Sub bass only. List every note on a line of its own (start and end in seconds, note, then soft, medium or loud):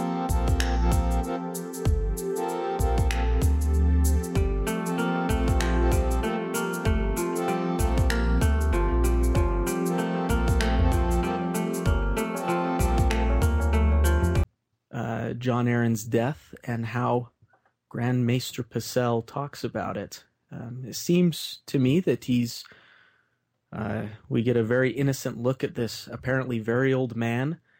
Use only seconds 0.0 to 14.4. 0.29 1.19 A#1 medium
1.85 2.12 G1 medium
2.79 3.38 A#1 medium
3.42 4.17 D2 medium
4.36 4.62 G1 loud
5.29 6.19 A#1 medium
6.85 7.12 G1 medium
7.79 8.38 A#1 medium
8.41 8.72 D2 medium
8.73 8.88 G1 medium
8.91 9.31 A#1 medium
9.35 9.62 G1 loud
10.29 11.19 A#1 medium
11.86 12.12 G1 loud
12.80 13.38 A#1 medium
13.42 14.17 D2 medium
14.35 14.44 G1 medium